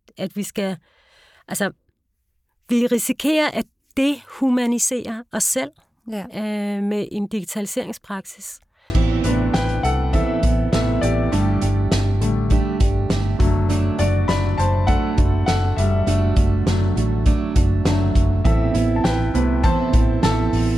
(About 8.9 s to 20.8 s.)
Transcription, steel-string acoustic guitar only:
\new Staff \with { instrumentName = "Steel-string acoustic guitar" } { \time 4/4 \key a \dorian \tempo 4 = 101 <a, e b c' e'>8 <b c' e'>4. <a, e b c' e'>8 <b c' e'>8 <e b c' e'>4 | <g a d' g'>8 <a d' g'>4. <g a d' g'>8 <a d' g'>8 <g a d' g'>8 <a d' fis'>8 | <fis a d' fis'>8 <a d' fis'>4. <fis a d' fis'>8 <a d' fis'>8 <fis a d' fis'>4 | <fis a d' fis'>8 <a d' fis'>4 <a d' fis'>8 <fis a d' fis'>8 <a d' fis'>8 <fis a d' fis'>4 |
<a, e b c' e'>8 <b c' e'>4 <b c' e'>8 <a, e b c' e'>8 <b c' e'>8 <e b c' e'>4 | }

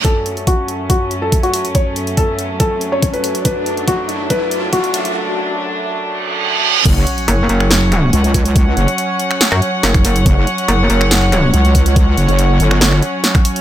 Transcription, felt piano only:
\new Staff \with { instrumentName = "Felt piano" } { \time 4/4 \key fis \minor \tempo 4 = 141 a'8 r8 fis'8 r8 fis'8 r16 a'16 r16 fis'8 r16 | cis''8 r8 a'8 r8 a'8 r16 cis''16 r16 b'8 r16 | b'8 r8 fis'8 r8 b'8 r8 fis'8 r8 | r1 |
r1 | r1 | r1 | r1 | }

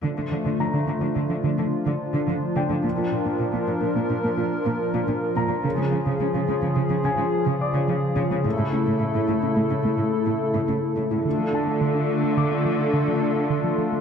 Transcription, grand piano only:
\new Staff \with { instrumentName = "Grand piano" } { \time 5/4 \key d \minor \tempo 4 = 107 r4 bes''2. r8 g''8~ | g''2~ g''8 r2 bes''8~ | bes''2~ bes''8 <gis' gis''>4 <d'' d'''>4.~ | <d'' d'''>4. r2. r8 |
r8 a''4. d'''2. | }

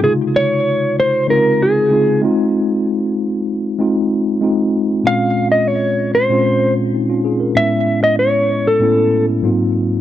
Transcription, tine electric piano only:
\new Staff \with { instrumentName = "Tine electric piano" } { \time 4/4 \key f \phrygian \tempo 4 = 96 << { r1 | r1 | r2. <c' ees'>16 <des' f'>16 <f' aes'>16 bes'16~ | bes'16 r2. r8. | } \\ { <c des aes ees' f'>4. r8 <des aes c' ees' f'>8. r16 <des aes c' ees' f'>8 <aes c' ees' f'>8~ | <aes c' ees' f'>4 r4 <aes c' ees' f'>8. r16 <aes c' ees' f'>8. r16 | <bes, aes c' des' f'>4. r8 <bes, aes c' des' f'>8. r4 r16 | <a, gis ces' cis' e'>4. r8 <a, a ces' cis' e'>8. r16 <aes, ges bes c' ees' f'>8. r16 | } >> }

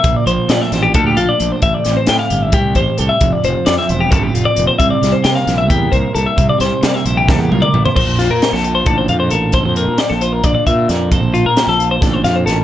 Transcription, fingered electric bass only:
\new Staff \with { instrumentName = "Fingered electric bass" } { \clef bass \time 7/8 \key bes \lydian \tempo 4 = 133 bes,,16 r16 bes,,16 r16 bes,16 r16 a,,8 d,8 bes,,16 r16 bes,,16 r16 | a,,16 r16 a,,16 r16 a,16 r16 g,,8 c,8 a,,16 r16 c,16 r16 | f,,16 r16 f,,16 r16 f,16 r16 e,,8 a,,8 f,,16 r16 f,,16 r16 | c,16 r16 c,16 r16 c16 r16 bes,,8 e,8 c,16 r16 c,16 r16 |
c,16 r16 c,16 r16 c16 r16 bes,,8 e,8 c,16 r16 a,,16 r16 | bes,,16 bes,,8 bes,16 r16 bes,,8. a,,8 f,8 a,,8~ | a,,16 f,8 bes,16 r16 bes,,8. bes,,16 r16 bes,8 f,8~ | f,16 bes,,8 bes,16 r16 bes,,8. a,,8 f,8 a,,8 | }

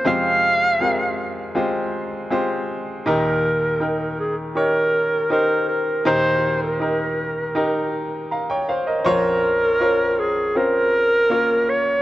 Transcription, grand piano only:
<<
  \new Staff \with { instrumentName = "Grand piano" } { \time 4/4 \key ees \mixolydian \tempo 4 = 80 << { r1 | r1 | r2. <f'' bes''>16 <des'' g''>16 <c'' f''>16 <bes' ees''>16~ | <bes' ees''>16 r2. r8. | } \\ { <aes c' f' g' c''>4 <aes c' f' g' bes'>4 <aes c' f' g' c''>4 <aes c' f' g' c''>4 | <ees' g' bes'>4 <ees' bes' g''>4 <ees' g' des''>4 <ees' g' c''>4 | <ees' g' bes'>4 <ees' g' bes'>4 <ees' g' bes'>4 r4 | <des' f' bes' c'' des''>4 <des' f' bes' c'' des''>4 <c' des' f' bes' c''>4 <bes des' f' bes' des''>4 | } >> }
  \new Staff \with { instrumentName = "Grand piano" } { \clef bass \time 4/4 \key ees \mixolydian <f, c>1 | <ees, bes,>1 | <ees, bes,>1 | <bes,, f,>1 | }
>>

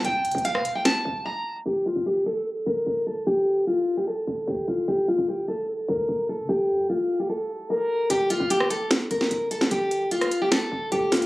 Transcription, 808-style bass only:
\new Staff \with { instrumentName = "808-style bass" } { \clef bass \time 4/4 \key c \dorian \tempo 4 = 149 c,8 c16 c,8 c16 c,16 r8. c,8 r4 | g,,8. g,,4 r8. g,,8 g,,4 | g,,4. r4 g,,8 d,8 g,,8 | g,,8. g,,4.~ g,,16 d,8 f,,8. d16 |
g,,8 g,8. r2 r8. | g,,8. g,,4 r8. g,,8 g,,4 | g,,4. r4 g,,8 d,8 g,,8 | }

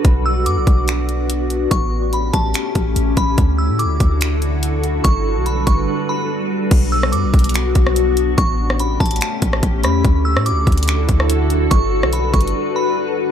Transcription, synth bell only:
\new Staff \with { instrumentName = "Synth bell" } { \time 4/4 \key b \minor \tempo 4 = 144 r8 e'''8 d'''4 r2 | cis'''4 b''8 a''2 b''8 | r8 e'''8 d'''4 r2 | cis'''4 b''8 cis'''4 b''8 r4 |
r8 e'''8 d'''4 r2 | cis'''4 b''8 a''2 b''8 | r8 e'''8 d'''4 r2 | cis'''4 b''8 cis'''4 b''8 r4 | }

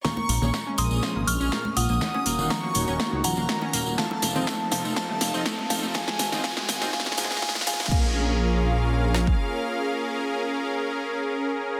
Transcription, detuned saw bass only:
\new Staff \with { instrumentName = "Detuned saw bass" } { \clef bass \time 4/4 \key bes \minor \tempo 4 = 122 r8 bes,,16 bes,,16 r8 bes,,16 bes,,16 r16 aes,,16 bes,,16 bes,,16 r8 bes,,16 bes,,16 | r8 ees,,16 ees,,16 r8 ees,,16 ees,,16 r16 des,16 ees,,16 ees,,16 r8 ees,,16 ees,,16 | r8 f,,16 f,,16 r8 f,,16 f,,16 r16 ees,,16 f,,16 f,,16 r8 f,,16 f,,16 | r8 aes,,16 aes,,16 r8 aes,,16 aes,,16 r16 aes,,16 aes,16 aes,,16 r8 ees,16 aes,,16 |
bes,,2. r4 | r1 | }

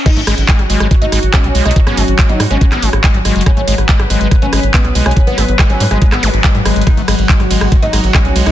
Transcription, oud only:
\new Staff \with { instrumentName = "Oud" } { \time 4/4 \key gis \minor \tempo 4 = 141 dis'16 r2 dis'8 r16 cis'8 r16 dis'16 | r16 cis'8 r8 dis'16 r16 cis'8 r4. r16 | cis'16 r2 cis'8 r16 b8 r16 cis'16 | r16 b8 r8 cis'16 r16 gis8 r4. r16 |
dis'16 r2 dis'8 r16 cis'8 r16 dis'16 | }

